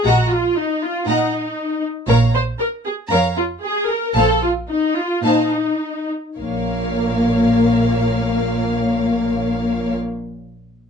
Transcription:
<<
  \new Staff \with { instrumentName = "Violin section" } { \time 4/4 \key bes \minor \tempo 4 = 108 bes''8 r4. bes''8 r4. | bes''8 r4. bes''8 r4. | a''8 r4. a''8 r4. | f''1~ |
f''1 | }
  \new Staff \with { instrumentName = "Violin section" } { \time 4/4 \key bes \minor <ees'' ges''>8 r4. <ees'' ges''>8 r4. | <des'' f''>8 r4. <des'' f''>8 r4. | <c'' f''>8 r4. <c'' f''>8 r4. | <bes' des''>1~ |
<bes' des''>1 | }
  \new Staff \with { instrumentName = "Viola section" } { \time 4/4 \key bes \minor ges'8 f'8 ees'8 f'8 ees'4. r8 | bes'8 c''8 bes'8 aes'8 bes'8 f'8 aes'8 bes'8 | a'8 f'8 ees'8 f'8 ees'4. r8 | bes1~ |
bes1 | }
  \new Staff \with { instrumentName = "Cello section" } { \clef bass \time 4/4 \key bes \minor bes,4 r4 bes,4 r4 | bes,4 r4 f,4 r4 | bes,4 r4 bes,4 r4 | bes,1~ |
bes,1 | }
  \new Staff \with { instrumentName = "Double bass section" } { \clef bass \time 4/4 \key bes \minor bes,,4 r2. | bes,,4 r2. | bes,,4 r2. | bes,,1~ |
bes,,1 | }
>>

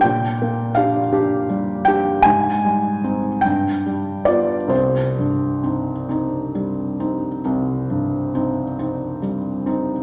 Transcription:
\new Staff \with { instrumentName = "Felt piano" } { \time 12/8 \key c \minor \tempo 4. = 47 << { g''4 f''4. g''8 aes''4. g''4 d''8 | c''1~ c''4. r8 | } \\ { bes,8 bes8 <d' g'>8 <d' g'>8 g8 <d' g'>8 aes,8 g8 <c' ees'>8 g,8 g8 <b f'>8 | c,8 g,8 <c' ees'>8 <c' ees'>8 g8 <c' ees'>8 c,8 g,8 <c' ees'>8 <c' ees'>8 g8 <c' ees'>8 | } >> }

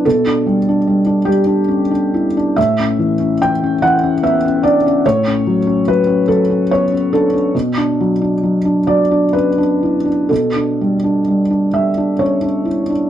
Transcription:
\new Staff \with { instrumentName = "Felt piano" } { \time 6/8 \key g \lydian \tempo 4. = 47 << { a'4. g'4. | e''4 g''8 fis''8 e''8 d''8 | cis''4 b'8 a'8 cis''8 a'8 | r4. d''8 b'4 |
a'4. e''8 cis''4 | } \\ { b,16 d'16 g16 d'16 g16 d'16 g16 d'16 cis'16 d'16 e'16 d'16 | a,16 cis'16 e16 cis'16 e16 cis'16 e16 cis'16 b16 cis'16 d'16 cis'16 | a,16 cis'16 fis16 cis'16 fis16 cis'16 fis16 cis'16 b16 cis'16 d'16 cis'16 | b,16 d'16 fis16 d'16 fis16 d'16 fis16 d'16 cis'16 d'16 e'16 d'16 |
b,16 d'16 g16 d'16 g16 d'16 g16 d'16 cis'16 d'16 e'16 d'16 | } >> }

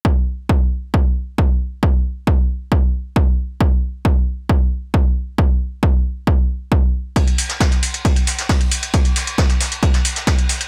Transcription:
\new DrumStaff \with { instrumentName = "Drums" } \drummode { \time 4/4 \tempo 4 = 135 bd4 bd4 bd4 bd4 | bd4 bd4 bd4 bd4 | bd4 bd4 bd4 bd4 | bd4 bd4 bd4 bd4 |
<hh bd cymr>16 hh16 <hho cymr>16 <hh sn>16 <hh bd cymr sn>16 <hh sn>16 <hho cymr>16 hh16 <hh bd cymr>16 hh16 <hho cymr sn>16 <hh sn>16 <hh hho bd sn>16 hh16 <hho cymr>16 hh16 | <hh bd cymr>16 hh16 <hho cymr sn>16 hh16 <hh bd cymr sn>16 <hh sn>16 <hho cymr sn>16 hh16 <hh bd cymr>16 <hh sn>16 <hho cymr>16 <hh sn>16 <hh bd cymr sn>16 hh16 <hho cymr sn>16 hh16 | }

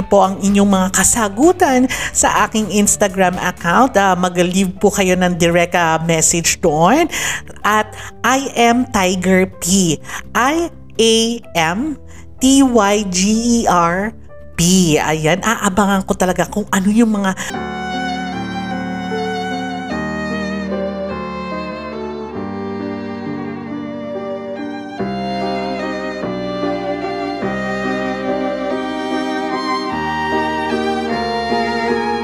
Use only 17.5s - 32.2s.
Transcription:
<<
  \new Staff \with { instrumentName = "Violin" } { \time 6/8 \key g \minor \tempo 4. = 50 fis''4 g''8 fis''4. | ees''4 d''8 c''4 a'8 | g'4. d''4 g''8 | \key c \minor f''4 ees''8 d''4 f''8 |
ees''4 d''8 g''4 c'''8 | bes''4 g''8 f''4 aes''8 | }
  \new Staff \with { instrumentName = "Violin" } { \time 6/8 \key g \minor r2. | r2. | r2. | \key c \minor ees'4. g'4.~ |
g'2.~ | g'4. bes'4. | }
  \new Staff \with { instrumentName = "Grand piano" } { \time 6/8 \key g \minor d,8 c'8 a,8 c'8 a'8 c'8 | ees,8 bes8 <g' c''>8 d,8 ees'8 <fis' a'>8 | g,8 d'8 d8 d'8 g'8 d'8 | \key c \minor c,8 <ees' g'>8 <ees' g'>8 b,,8 <d' f' g'>8 <d' f' g'>8 |
c,8 <c' ees' g'>8 <c' ees' g'>8 <c' ees' g'>8 <c' ees' g'>8 <c' ees' g'>8 | ees,8 <bes ees' g'>8 <bes ees' g'>8 d,8 <bes f' aes'>8 <bes f' aes'>8 | }
  \new Staff \with { instrumentName = "Cello" } { \time 6/8 \key g \minor fis2. | g4. fis8. a8. | bes2~ bes8. r16 | \key c \minor c'4. d'4. |
c'4. ees'4. | g'4. bes'4. | }
>>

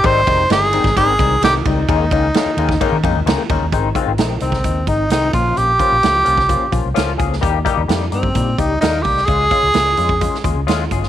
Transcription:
<<
  \new Staff \with { instrumentName = "Tenor saxophone" } { \time 4/4 \key ees \mixolydian \tempo 4 = 130 c''4 aes'4 aes'4 g'8 ees'8~ | ees'2. r4 | r4. c'4 ees'8 ees'8 f'8 | g'2. r4 |
r4. c'4 ees'8 ees'8 g'8 | aes'2. r4 | }
  \new Staff \with { instrumentName = "Tine electric piano" } { \time 4/4 \key ees \mixolydian <ees g aes c' ees'>8 <ees g aes c' ees'>8 <ees g aes c' ees'>8 <ees g aes c' ees'>8 <ees g aes c' ees'>8 <ees g aes c' ees'>8 <ees g aes c' ees'>8 <ees g aes c' ees'>8 | <ees aes bes des' ees'>8 <ees aes bes des' ees'>8 <ees aes bes des' ees'>8 <ees aes bes des' ees'>8 <ees aes bes des' ees'>8 <ees aes bes des' ees'>8 <ees aes bes des' ees'>8 <ees aes bes des' ees'>8 | <ees aes c' ees'>8 <ees aes c' f'>8 <ees aes c' ees'>8 <ees aes c' ees'>8 <ees aes c' ees'>8 <ees aes c' ees'>8 <ees aes c' ees'>8 <f bes des' f'>8~ | <f bes des' f'>8 <f bes des' f'>8 <f bes des' f'>8 <f bes des' f'>8 <f bes des' f'>8 <f bes des' f'>8 <f bes des' f'>8 <f bes des' aes'>8 |
<g bes ees' g'>8 <g bes ees' g'>8 <g bes ees' g'>8 <g bes ees' g'>8 <g bes ees' g'>8 <g bes ees' g'>8 <g bes ees' bes'>8 <g bes ees' g'>8 | <aes des' f' aes'>8 <aes des' f' aes'>8 <aes des' f' aes'>8 <aes des' f' aes'>8 <aes des' f' aes'>8 <aes des' f' aes'>8 <aes des' f' aes'>8 <aes des' f' aes'>8 | }
  \new Staff \with { instrumentName = "Fingered electric bass" } { \clef bass \time 4/4 \key ees \mixolydian aes,,8 f,,8 g,,8. aes,,16 aes,,8 c,8 c,8 des,8 | ees,8 des,8 r8 ees,8 r16 ees16 f,16 ees,16 des,16 r16 ees,16 ees,16 | aes,,8 r16 aes,,16 bes,,8 c,8 ees,8 aes,,8 c,8 bes,,8 | bes,,8 r16 bes,,16 des,8 c,8. r16 bes,,16 c,16 r8 des,8 |
ees,8 r16 ees,16 f,8 g,8 bes,8 des,8 ees,8 c,8 | des,8 r16 des,16 des,8 f,8. r16 ees,16 des,16 ees,8 g,,8 | }
  \new DrumStaff \with { instrumentName = "Drums" } \drummode { \time 4/4 <bd cymr>8 <bd cymr>8 <cymr sn>8 cymr16 <bd sn>16 <bd cymr>8 <bd cymr>8 <cymr sn>8 <bd cymr>8 | <bd cymr>8 <bd cymr>8 <cymr sn>8 cymr16 <bd sn>16 <bd cymr>8 <bd cymr>8 <cymr sn>8 <bd cymr>8 | <hh bd>8 <hh bd>8 <hh sn>8 hh16 <bd sn>16 <hh bd>8 <hh bd>8 <hh sn>8 <hh bd>8 | hh8 <hh bd>8 <hh sn>8 hh16 <bd sn>16 <hh bd>8 <hh bd>8 <hh sn>8 <hh bd>16 sn16 |
<hh bd>8 <hh bd>8 <hh sn>8 hh16 bd16 <hh bd>8 <hh bd>8 <hh sn>8 <hho bd>16 sn16 | <hh bd>8 <hh bd>8 <hh sn>8 hh16 bd16 <hh bd>16 sn16 <hh bd>8 <hh sn>8 <hh bd>16 sn16 | }
>>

